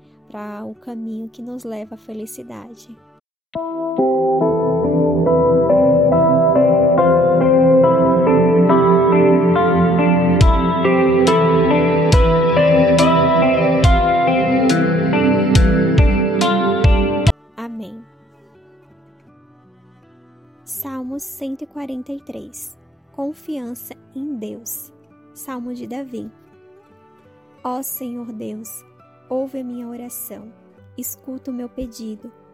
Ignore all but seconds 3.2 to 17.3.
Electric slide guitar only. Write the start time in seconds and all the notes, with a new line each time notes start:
3.99 G4
4.42 A4
5.26 B4
5.70 D5
6.12 E5
6.56 D5
6.99 C5
7.41 C5
8.27 A4
8.70 G4
10.85 G4
11.28 A4
12.14 B4
12.57 D5
12.99 E5
13.62 D5
13.85 F5